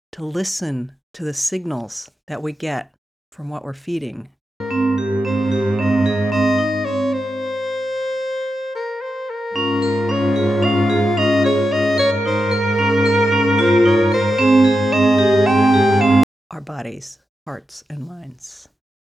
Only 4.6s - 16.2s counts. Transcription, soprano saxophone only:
4.60 4.98 A#4 medium
5.26 5.81 C5 medium
5.80 6.31 D#5 medium
6.32 6.86 D#5 medium
6.85 7.14 C#5 medium
7.13 8.74 C5 medium
8.75 9.03 A#4 medium
9.02 9.31 C5 medium
9.30 10.13 A#4 medium
10.11 10.66 C#5 medium
10.65 11.20 F5 medium
11.18 11.44 D#5 loud
11.45 11.74 C#5 medium
11.72 11.98 D#5 loud
11.99 12.11 C#5 loud
12.26 12.55 C5 medium
12.53 13.32 A#4 medium
13.60 13.84 C5 medium
13.86 14.10 C#5 medium
14.14 14.94 C5 medium
14.93 15.48 D#5 medium
15.47 16.02 G5 loud
16.01 16.23 F5 loud

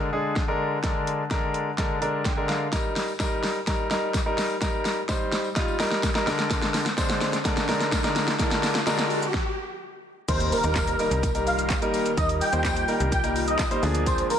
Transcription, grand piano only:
0.12 0.41 D3 medium
0.12 0.41 G#3 medium
0.12 0.41 D4 medium
0.12 0.41 G#4 loud
0.48 0.77 D3 medium
0.48 0.77 G#3 medium
0.48 0.77 D4 medium
0.48 0.77 A#4 loud
0.83 1.22 D3 medium
0.83 1.22 G#3 medium
0.83 1.22 D4 medium
0.83 1.22 A#4 medium
1.31 1.69 D3 medium
1.31 1.69 G#3 medium
1.31 1.69 D4 medium
1.31 1.69 A#4 loud
1.78 1.97 D3 medium
1.78 1.97 G#3 medium
1.78 1.97 D4 medium
1.78 1.97 A#4 loud
2.01 2.30 D3 medium
2.01 2.30 G#3 medium
2.01 2.30 D4 medium
2.01 2.30 A#4 medium
2.01 2.24 A#5 medium
2.25 2.47 G5 medium
2.37 2.66 D3 medium
2.37 2.66 G#3 medium
2.37 2.66 D4 medium
2.37 2.66 A#4 loud
2.49 2.71 F5 medium
2.72 3.11 G3 medium
2.72 3.11 D#4 medium
2.72 3.11 A#4 medium
3.20 3.58 G3 medium
3.20 3.58 D#4 medium
3.20 3.58 A#4 loud
3.67 3.86 G3 medium
3.67 3.86 D#4 medium
3.67 3.86 A#4 loud
3.90 4.19 G3 medium
3.90 4.19 D#4 medium
3.90 4.19 A#4 loud
4.26 4.55 G3 medium
4.26 4.55 D#4 medium
4.26 4.55 A#4 loud
4.61 4.99 G3 medium
4.61 5.00 D#4 medium
4.61 5.00 A#4 loud
5.09 5.47 G3 medium
5.09 5.47 D#4 medium
5.09 5.47 C5 loud
5.56 5.75 G3 medium
5.56 5.75 D#4 medium
5.56 5.75 F4 loud
5.79 6.08 G3 medium
5.79 6.08 D#4 medium
5.79 6.08 A#4 loud
6.15 6.27 G3 medium
6.15 6.27 D#4 medium
6.15 6.26 A#4 loud
6.27 6.84 D3 loud
6.27 6.84 G#3 medium
6.27 6.84 D4 medium
6.27 6.84 A#4 loud
6.97 7.36 D3 medium
6.97 7.36 G#3 medium
6.97 7.36 D4 medium
6.97 7.36 C5 loud
7.45 7.64 D3 medium
7.45 7.64 G#3 medium
7.45 7.64 D4 medium
7.45 7.64 A#4 loud
7.68 7.97 D3 medium
7.68 7.97 G#3 medium
7.68 7.97 D4 medium
7.68 7.97 A#4 loud
8.04 8.33 D3 medium
8.04 8.33 G#3 medium
8.04 8.33 D4 medium
8.04 8.33 A#4 loud
8.39 8.78 D3 medium
8.39 8.78 G#3 medium
8.39 8.78 D4 medium
8.39 8.78 A#4 loud
8.87 9.25 D3 medium
8.87 9.25 G#3 medium
8.87 9.25 D4 medium
8.87 9.25 A#4 loud
10.28 10.57 G3 medium
10.28 10.57 A#3 medium
10.28 10.57 D#4 medium
10.28 10.57 A#4 medium
10.64 10.92 G3 medium
10.64 10.92 A#3 medium
10.64 10.93 D#4 medium
10.64 10.93 A#4 medium
10.99 11.28 G3 medium
10.99 11.28 A#3 medium
10.99 11.28 D#4 medium
10.99 11.28 A#4 medium
11.35 11.73 G3 medium
11.35 11.73 A#3 medium
11.35 11.73 D#4 medium
11.35 11.73 A#4 medium
11.82 12.10 G3 medium
11.82 12.11 A#3 medium
11.82 12.11 D#4 medium
11.82 12.11 A#4 loud
12.17 12.46 G3 medium
12.17 12.46 A#3 medium
12.17 12.46 D#4 medium
12.17 12.46 A#4 medium
12.53 12.81 G3 medium
12.53 12.81 A#3 medium
12.53 12.82 D#4 medium
12.53 12.82 C5 medium
12.88 13.17 G3 medium
12.88 13.17 A#3 medium
12.88 13.17 D#4 medium
12.88 13.17 A#4 medium
13.23 13.62 G3 medium
13.23 13.62 A#3 medium
13.23 13.62 D#4 medium
13.23 13.62 A#4 medium
13.71 13.83 G3 loud
13.71 13.81 A#3 medium
13.71 13.83 D#4 medium
13.71 13.83 C5 loud
13.82 14.30 F3 loud
13.82 14.30 A#3 medium
13.82 14.30 D4 medium
13.82 14.31 G#4 loud

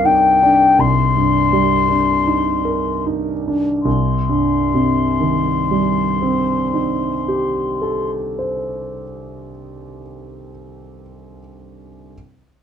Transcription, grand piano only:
0.00 0.76 C2 soft
0.00 1.17 G2 soft
0.00 1.53 G3 soft
0.00 0.43 D4 soft
0.00 0.05 D#4 soft
0.00 0.28 A#4 soft
0.05 0.65 D#4 soft
0.43 1.02 D4 soft
0.79 3.81 C2 soft
1.17 1.74 G2 soft
1.53 2.10 G3 soft
1.89 2.49 D4 soft
2.27 2.89 D#4 soft
2.65 3.31 A#4 soft
3.06 3.71 D#4 soft
3.48 3.86 D4 soft
3.85 8.14 C2 soft
4.29 8.58 G2 soft
4.74 9.03 C3 soft
5.21 9.50 D#3 soft
5.71 10.00 G3 soft
6.22 10.51 C4 soft
6.74 11.03 D#4 soft
7.28 11.39 G4 soft
7.82 11.38 A4 soft
8.39 11.39 C5 soft

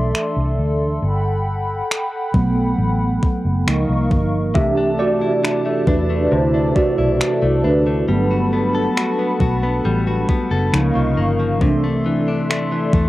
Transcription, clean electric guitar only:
4.55 6.31 C3 medium
4.77 5.43 D4 medium
4.99 5.65 A3 medium
5.21 6.97 E4 medium
5.44 5.87 D4 medium
5.66 6.10 A3 medium
5.88 6.54 D4 medium
6.10 6.76 A3 medium
6.32 8.17 C3 medium
6.54 7.20 D4 medium
6.76 7.42 A3 medium
6.98 8.17 E4 medium
7.20 7.64 D4 medium
7.42 7.86 A3 medium
7.64 8.52 D4 medium
7.87 8.08 A3 medium
8.08 9.84 G3 medium
8.31 8.96 F#4 medium
8.53 9.18 B3 medium
8.75 10.50 A4 medium
8.97 9.40 F#4 medium
9.19 9.62 B3 medium
9.41 10.06 F#4 medium
9.63 10.28 B3 medium
9.85 10.82 G3 medium
10.07 10.82 F#4 medium
10.29 10.82 B3 medium
10.51 10.82 A4 medium
10.73 11.61 C#3 medium
10.95 11.38 F3 medium
11.17 11.70 A#3 medium
11.40 11.70 F3 medium
11.62 13.09 C3 medium
11.84 12.49 A3 medium
12.06 12.71 E3 medium
12.28 13.09 D4 medium
12.50 12.94 A3 medium
12.72 13.09 E3 medium
12.94 13.09 A3 medium

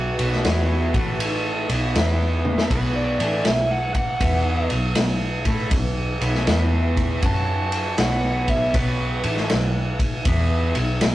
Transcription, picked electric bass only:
0.00 0.16 B1 medium
0.19 0.44 B1 medium
0.46 0.91 E2 medium
0.94 1.66 A1 medium
1.70 1.94 B1 medium
1.95 2.67 E2 medium
2.71 3.17 B1 medium
3.20 3.44 A1 medium
3.46 3.92 B1 medium
4.21 4.67 E2 medium
4.71 4.95 B1 medium
4.96 5.42 B1 medium
5.45 5.70 A2 medium
5.71 6.18 B1 medium
6.21 6.46 B1 loud
6.47 7.19 E2 medium
7.23 7.95 F#2 medium
7.99 8.70 B1 medium
8.74 9.20 B1 medium
9.24 9.48 A1 loud
9.50 9.96 B1 medium
10.26 10.72 E2 medium
10.76 11.00 B1 medium
11.02 11.14 B1 medium

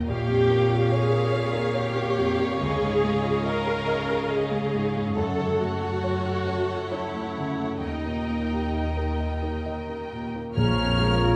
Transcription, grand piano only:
0.00 0.10 A#2 soft
0.00 0.10 A#3 soft
0.00 0.10 A#4 soft
0.08 2.57 A#1 medium
0.28 0.62 F2 soft
0.50 0.84 A#3 soft
0.70 1.04 F4 soft
0.92 1.25 C#5 soft
1.12 1.46 A#4 soft
1.32 1.67 C#5 soft
1.53 1.88 A#4 soft
1.74 2.09 C#5 soft
1.96 2.30 A#3 soft
2.18 2.52 F2 soft
2.39 2.61 A#3 soft
2.61 5.13 C#2 medium
2.83 3.16 G#2 soft
3.04 3.37 G#3 soft
3.24 3.58 F4 soft
3.46 3.79 D#5 soft
3.66 4.00 G#4 soft
3.88 4.22 D#5 soft
4.10 4.44 G#4 soft
4.30 4.65 D#5 soft
4.51 4.86 G#3 soft
4.74 5.08 G#2 soft
4.96 5.17 G#3 soft
5.17 7.78 F#2 medium
5.38 5.73 C#3 soft
5.60 5.95 A3 soft
5.81 6.16 F#4 soft
6.04 6.39 C#5 soft
6.25 6.60 A4 soft
6.47 6.82 C#5 soft
6.69 7.05 A4 soft
6.92 7.27 C#5 soft
7.15 7.50 A3 soft
7.38 7.73 C#3 soft
7.59 7.82 A3 soft
7.83 10.51 D#2 soft
8.07 8.43 A#2 soft
8.30 8.65 A#3 soft
8.52 8.88 G4 soft
8.75 9.10 D#5 soft
8.97 9.33 A#4 soft
9.20 9.56 D#5 soft
9.43 9.79 A#4 soft
9.66 10.02 D#5 soft
9.89 10.25 A#3 soft
10.12 10.47 A#2 soft
10.36 10.56 A#3 soft
10.57 11.36 A#1 soft
10.81 11.14 F2 soft
11.01 11.35 G#3 soft
11.24 11.36 F4 soft

